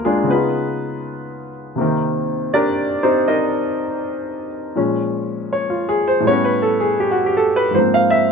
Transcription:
grand piano
Already playing: D2 C3 G#3 A#3 F4 A#4
0.05 G#3 D4 F4 G#4
0.24 C#3 B3
0.30 B3 D#4 F4 G#4 B4
0.35 F4
1.76 C3 A#3 C4
1.81 D#3
2.54 D4 G4 A#4 D5
3.03 C4 D#4 G4 C5
3.28 D#4 A#4 C5 D#5
4.75 A#2 F3 G#3 C#4
5.53 C#5
5.70 F4
5.89 G#4
6.08 C5
6.20 A2 G3
6.27 B3 C#5
6.31 C#4
6.44 B4
6.62 A4
6.80 G#4
7.00 G4
7.11 F#4
7.26 G4
7.37 A4
7.56 B4
7.71 G#2 F3 C5
7.79 A#3 C4
7.94 F5
8.10 E5

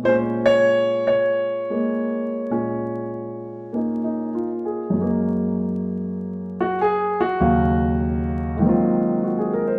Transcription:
grand piano
0.03 A#2 G#3 C5
0.08 C#4
0.46 C#5
1.07 C#5
1.70 G#3 A#3
2.50 A#2 G#3 C#4
3.73 A#3 C#4 D#4
4.04 D#4
4.35 F4
4.65 G#4
4.90 F#2 F#3
4.98 G#3 A#3
6.61 F#4
6.81 G#4
7.21 F#4
7.40 D#2 C#3 F#3 F5
8.57 G#2 D#3
8.62 F#3 A#3 C4
8.68 F4
9.24 F#4
9.38 G#4
9.53 A#4
9.67 C5

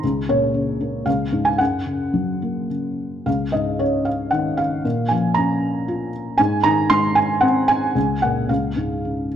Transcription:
felt piano
0.03 C#2
0.29 A#2 C#5
0.54 C#3
0.80 A#3
1.06 C#2 F5
1.32 G#2
1.45 G#5
1.58 F#2 F#5
1.86 C#3
2.14 F#3
2.42 A#3
2.70 C#3
3.26 C#2 F5
3.52 G#2 D#5
3.79 C#3 C#5
4.05 F5
4.31 D#3 F#5
4.57 F5
4.85 A#2
5.08 F3 G#5
5.34 C#4 A#5
5.88 F4
6.38 G#2 G#5
6.63 D#3 A#5
6.90 G#3 C6
7.15 G#5
7.41 C4 F#5
7.68 G#5
7.95 C#2
8.22 A#2 F#5
8.49 C#2 F5
8.76 G#2
9.05 C#3

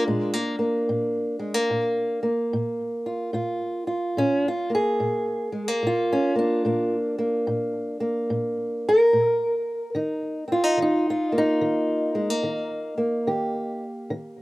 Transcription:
steel-string acoustic guitar
Already playing: D4 F4
0.08 A#2 G#3
0.34 A#3
0.59 A#3
0.89 A#2
1.39 G#3
1.54 A#3
1.70 A#2
2.23 A#3
2.53 A#2
3.06 F4
3.33 A#2 F4
3.87 F4
4.17 A#2 C#4
4.48 F4
4.70 A#3
4.75 G#4
5.00 A#2
5.52 G#3
5.68 A#3
5.83 A#2
5.87 F4
6.13 C#4
6.35 A#3 D4
6.65 A#2 A#3
7.18 A#3
7.47 A#2
8.00 A#3
8.30 A#2
8.89 A#4
9.13 A#2
9.95 D#3 D#4
10.48 C4
10.52 F4
10.64 D#4
10.77 D#3
10.82 D#4
11.10 F4
11.32 A#3
11.38 D#4
11.61 D#3
12.15 G#3
12.30 A#3
12.43 D#3
12.98 A#3
13.27 D#3 G4
14.10 D#3

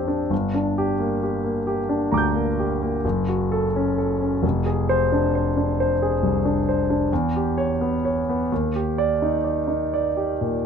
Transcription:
grand piano
Already playing: A#1 C4 D4 G4 C6 D6 G6
0.08 D4
0.30 G1
0.54 D4
0.78 G4
0.99 A#3
1.23 G4
1.44 A#3
1.67 G4
1.89 D4
2.12 D2 A#5 D6
2.18 G6
2.35 A#3
2.59 G4
2.82 A#3
3.05 F#1
3.29 F#4
3.52 A4
3.76 C#4
3.98 A4
4.21 C#4
4.43 F1
4.66 G#4
4.89 C5
5.12 D4
5.35 C5
5.57 D4
5.80 C5
6.02 G#4
6.22 C2
6.45 D4
6.69 C5
6.90 D4
7.12 E2
7.36 G4
7.58 C#5
7.81 B3
8.05 C#5
8.29 B3
8.52 D#2
8.76 G4
8.98 D5
9.22 D#4
9.44 D5
9.68 D#4
9.94 D5
10.17 G4
10.41 A#2

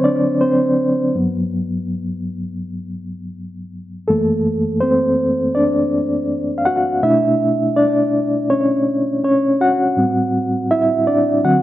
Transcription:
reed electric piano
Already playing: D3 F#3 C4 C5 C#5
0.04 D4 D5
0.41 C4 C5
1.15 G2 F#3 B3
4.08 F#2 E3 A3 A#3 A4
4.80 C4 C5
5.55 D4 D5
6.58 F5
6.65 F#4 F#5
7.03 B2 A3 D4 E4 E5
7.76 D4 D5
8.50 C#4 C#5
9.24 C#4 C#5
9.61 F#4 F#5
9.97 A2 G3 C4
10.71 E4 E5
11.07 D4 D5
11.44 D3 F#3 C4 F#4 F#5

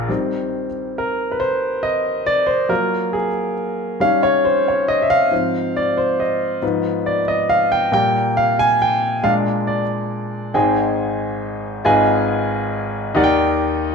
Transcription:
grand piano
Already playing: A#1 A#2 F4 G#4 A#4 D5 F5 G#5 A#5
0.08 D#3 G3 C4
0.98 A#4
1.32 B4
1.40 C5
1.83 D#5
2.26 D5
2.47 C5
2.69 F#3 A#3 F4 A#4
3.13 G#4
4.00 D#3 G3 C#4 F5
4.23 C#5
4.45 C5
4.68 C#5
4.88 D#5
5.02 E5
5.10 F5
5.31 G#2 F3 C4
5.77 D5
5.97 C5
6.20 D#5
6.62 G#2 F3 B3
7.06 D5
7.28 D#5
7.49 F5
7.72 G5
7.92 A#2 G3 A#3 G5
8.37 F5
8.59 G#5
8.82 G5
9.23 A#2 G#3 D4 F5
9.67 D5
10.54 G#1 G#2 G#4 C5 D#5 G5 G#5
11.85 G#1 G#2 F4 G#4 B4 D#5 G#5
13.15 D#2 D#3 D#4 G4 A#4 D5 F#5
13.24 G5

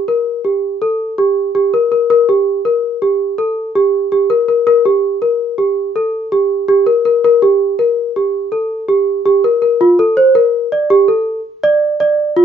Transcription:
celesta
0.08 A#4
0.44 G4
0.82 A4
1.18 G4
1.55 G4
1.74 A#4
1.92 A#4
2.10 A#4
2.29 G4
2.65 A#4
3.02 G4
3.38 A4
3.75 G4
4.12 G4
4.30 A#4
4.48 A#4
4.67 A#4
4.85 G4
5.22 A#4
5.58 G4
5.96 A4
6.32 G4
6.68 G4
6.86 A#4
7.05 A#4
7.24 A#4
7.42 G4
7.79 A#4
8.16 G4
8.52 A4
8.88 G4
9.26 G4
9.44 A#4
9.62 A#4
9.81 F4
9.99 A4
10.17 C5
10.35 A#4
10.72 D5
10.90 G4
11.08 A4
11.64 D5
12.00 D5
12.37 F4

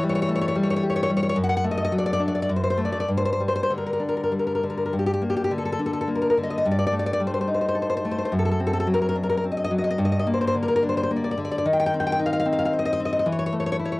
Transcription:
nylon-string guitar
Already playing: E3
0.03 G3
0.09 C#5
0.15 C#5
0.22 C#5
0.29 A3
0.35 C#5
0.41 C#5
0.48 C#5
0.55 G3
0.63 C#5
0.70 C#5
0.76 C#5
0.83 G4
0.90 C#5
0.96 C#5
1.03 C#5
1.10 G3
1.17 C#5
1.23 C#5
1.29 C#5
1.36 F#2
1.44 F#5
1.49 F#5
1.57 F#5
1.64 A3
1.71 D#5
1.78 D#5
1.85 D#5
1.92 F#3
1.99 D5
2.06 D5
2.13 D5
2.20 D4
2.28 D5
2.35 D5
2.42 D5
2.49 F#2
2.56 C5
2.64 C5
2.70 C5
2.78 A3
2.85 D5
2.92 D5
3.00 D5
3.08 G2
3.17 C5
3.25 C5
3.33 C5
3.40 G3
3.48 C5
3.56 C5
3.63 C5
3.70 D3
3.78 A#4
3.86 A#4
3.93 A#4
4.00 D4
4.09 A#4
4.17 A#4
4.23 A#4
4.32 G3
4.39 A#4
4.47 A#4
4.55 A#4
4.63 D3
4.70 A#4
4.77 A#4
4.85 A#4
4.93 G2
4.99 G4
5.06 G4
5.13 G4
5.21 A#3
5.30 G4
5.37 G4
5.44 G4
5.51 D3
5.58 A4
5.65 A4
5.72 A4
5.79 D4
5.86 A4
5.93 A4
6.01 A4
6.08 A#3
6.15 A#4
6.22 A#4
6.30 A#4
6.37 D3
6.43 D#5
6.50 D#5
6.58 D#5
6.65 G2
6.71 D5
6.79 D5
6.87 D5
6.92 A3
6.99 D5
7.06 D5
7.13 D5
7.20 G3
7.27 C5
7.34 C5
7.41 C5
7.47 D#4
7.54 C5
7.61 C5
7.68 C5
7.75 A4
7.82 C5
7.90 C5
7.97 C5
8.05 A3
8.11 C5
8.18 C5
8.25 C5
8.32 F#2
8.39 A4
8.45 A4
8.51 A4
8.60 C4
8.67 A4
8.73 A4
8.80 A4
8.87 F#3
8.94 A#4
9.02 A#4
9.09 A#4
9.16 D4
9.24 A#4
9.30 A#4
9.37 A#4
9.44 C4
9.52 D#5
9.57 D#5
9.64 D#5
9.71 F#3
9.78 D#5
9.84 D#5
9.91 D#5
9.98 G2
10.05 D#5
10.12 D#5
10.19 D#5
10.27 A#3
10.34 C5
10.41 C5
10.47 C5
10.55 D3
10.63 A#4
10.68 A#4
10.76 A#4
10.83 D4
10.89 C5
10.97 C5
11.03 C5
11.11 A#3
11.17 D5
11.24 D5
11.31 D5
11.38 D3
11.45 D5
11.52 D5
11.58 D5
11.66 D#3
11.73 G5
11.80 G5
11.86 G5
11.94 C4
12.00 G5
12.07 G5
12.12 G5
12.19 D#4
12.26 F5
12.33 F5
12.40 F5
12.45 C4
12.53 F5
12.59 F5
12.65 F5
12.73 C5
12.79 D#5
12.85 D#5
12.93 D#5
13.00 C4
13.05 D#5
13.13 D#5
13.19 D#5
13.26 E3
13.32 C#5
13.39 C#5
13.46 C#5
13.53 A3
13.60 C#5
13.66 C#5
13.72 C#5
13.79 E4
13.85 C#5
13.92 C#5

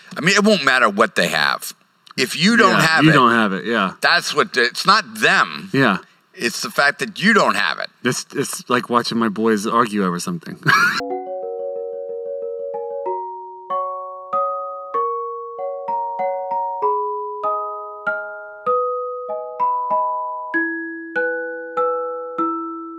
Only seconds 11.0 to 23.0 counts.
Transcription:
celesta
Already playing: C#4 B4 F5 G#5
11.10 F#4 F#5
11.26 C#5
11.43 A#4
11.59 C#5
11.76 A#4
11.93 C#5
12.09 A#4
12.26 C#5
12.42 A#4
12.59 C#5
12.74 A#4 G#5
12.90 C#5
13.06 F#4 A#5
13.70 C#5 F#5 C#6
14.33 C#5 F#5 D#6
14.94 A#4 C#6
15.58 C#5 F#5
15.88 A#5
16.19 C#5 F#5
16.51 A#5
16.82 G#4 B5
17.43 D#5 G#5 D#6
18.07 D#5 G#5 F6
18.66 B4 D#6
19.29 D#5 G#5
19.60 B5
19.90 D#5 G#5 B5
20.54 E4 G#6
21.16 B4 G#5 F#6
21.77 B4 G#5 E6
22.38 E4 E6

